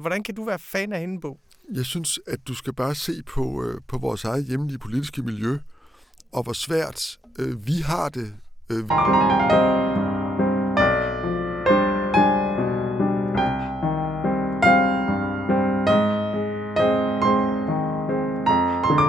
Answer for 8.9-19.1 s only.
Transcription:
Already playing: C2 D#3 F5 G5 G#5 A#5
8.91 C6
8.98 D6
9.05 G3 C4 C6
9.13 A#5
9.21 G#5
9.30 G5
9.40 F5
9.50 G3 C4 D#5
9.95 G2
10.39 G3 C4
10.77 B1 D5
11.23 F3
11.66 G3 D4 C5
12.14 G3 D4 G#5
12.58 B2
12.99 G3 D4
13.34 C2 G5
13.82 D#3
14.24 G3 C4
14.62 G3 C4 F5
15.08 G2
15.49 G3 C4
15.87 G#2 D#5
16.33 G#3
16.76 G#3 C4 D#5
17.22 G#3 C4 C6
17.68 D#3
18.09 G#3 C4
18.46 F2 A#5
18.84 C6
18.90 D3
18.98 D6

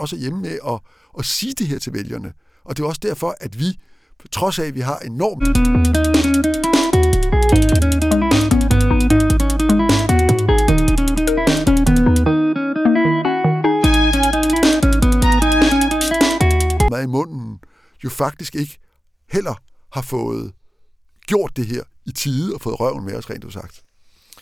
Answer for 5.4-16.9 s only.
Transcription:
Already playing: D#1 C#4
5.45 closed hi-hat
5.55 D#1 B3, closed hi-hat
5.65 closed hi-hat
5.75 D#2
5.85 closed hi-hat
5.95 D#4, closed hi-hat
6.04 closed hi-hat
6.14 snare, closed hi-hat
6.24 C#4, closed hi-hat
6.34 closed hi-hat
6.44 D#4, closed hi-hat
6.54 C#1, closed hi-hat
6.64 E4, closed hi-hat
6.73 snare, closed hi-hat
6.83 closed hi-hat
6.93 D#2 F#4, closed hi-hat
7.03 closed hi-hat
7.13 C#1, closed hi-hat
7.23 closed hi-hat
7.32 A#1 G#4
7.43 closed hi-hat
7.49 G#1 G#2 D#4, closed hi-hat
7.56 closed hi-hat
7.62 closed hi-hat
7.69 D#2, closed hi-hat
7.75 closed hi-hat
7.82 C#4, closed hi-hat
7.92 closed hi-hat
8.02 D#4, closed hi-hat
8.11 B1 G#3, closed hi-hat
8.22 E4
8.31 G#2 D#4, snare, closed hi-hat
8.41 closed hi-hat
8.51 G#1 B3 C#4, closed hi-hat
8.61 closed hi-hat
8.71 G#1 G#2 B3, closed hi-hat
8.81 closed hi-hat
8.91 G#1 D#4
9.01 closed hi-hat
9.10 G#2 D#4, closed hi-hat
9.20 closed hi-hat
9.30 G#1, closed hi-hat
9.40 C#4, closed hi-hat
9.50 closed hi-hat
9.59 D#4, closed hi-hat
9.69 G#3, closed hi-hat
9.79 E4
9.89 G#2, snare, closed hi-hat
9.99 closed hi-hat
10.09 D#2 B3 F#4, closed hi-hat
10.19 closed hi-hat
10.29 G#2, closed hi-hat
10.39 closed hi-hat
10.48 G#1 D#4 G#4
10.58 closed hi-hat
10.68 D#1 D#3 D#4, closed hi-hat
10.78 closed hi-hat
10.88 D#1, closed hi-hat
10.98 C#4, closed hi-hat
11.08 closed hi-hat
11.17 D#4, closed hi-hat
11.27 A#4, closed hi-hat
11.37 E4
11.47 D#3 D#4, snare, closed hi-hat
11.57 closed hi-hat
11.67 D#1 C#4, closed hi-hat
11.77 closed hi-hat
11.86 D#1 D#3 B3, closed hi-hat
11.96 closed hi-hat
12.06 D#2 D#4
12.16 closed hi-hat
12.26 D#3 D#4
12.56 C#4
12.76 D#4
12.85 A#3
12.95 E4
13.05 D#3
13.25 C#4 F#4
13.44 D#3
13.64 D#4 G#4
13.84 G#1 D#4 G#5, closed hi-hat
13.94 closed hi-hat
14.13 C#4, closed hi-hat
14.23 closed hi-hat
14.33 D#4, closed hi-hat
14.43 closed hi-hat
14.50 E4, closed hi-hat
14.56 closed hi-hat
14.63 D#4, snare, closed hi-hat
14.73 closed hi-hat
14.83 G#1 C#4, closed hi-hat
14.93 closed hi-hat
15.02 G#1 B3, closed hi-hat
15.12 closed hi-hat
15.22 G#1 A#5, closed hi-hat
15.32 closed hi-hat
15.42 D#4 G#5, closed hi-hat
15.52 closed hi-hat
15.62 snare
15.71 C#4, closed hi-hat
15.81 closed hi-hat
15.91 D#4, closed hi-hat
16.01 closed hi-hat, open hi-hat
16.08 E4, closed hi-hat
16.14 closed hi-hat
16.21 snare, closed hi-hat
16.31 closed hi-hat
16.40 D#2 F#4, closed hi-hat
16.51 closed hi-hat
16.60 closed hi-hat
16.70 closed hi-hat
16.80 G#1 G#4, closed hi-hat

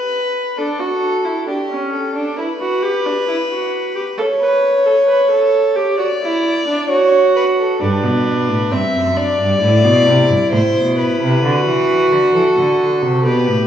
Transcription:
Already playing: B4
0.58 D4 A4
0.79 F#4
1.25 E4
1.48 D4 G4
1.70 C#4
1.93 A4
2.15 D4
2.38 E4 B4
2.61 F#4
2.83 G4
3.06 D4
3.28 E4
3.50 F#4
3.95 G4
4.18 A4 C#5
4.40 B4
4.86 A4
5.08 B4
5.30 A4
5.76 G4
5.99 F#4 D5
6.22 E4
6.67 D4
6.90 F#4 C#5
7.36 B4
7.59 A4
7.80 G2 D4 B4
8.03 B2
8.49 A2
8.71 G2 C4 E5
8.94 F#2
9.17 D4 D5
9.39 G2
9.62 A2 E4
9.84 B2
10.07 C3
10.30 G2
10.52 A2 C5
10.75 B2
10.98 B4
11.21 C3
11.43 D3 F#4
11.66 E3
12.12 D3
12.35 E3 A4
12.57 D3
13.02 C3
13.25 B2 G4 B4
13.48 A2

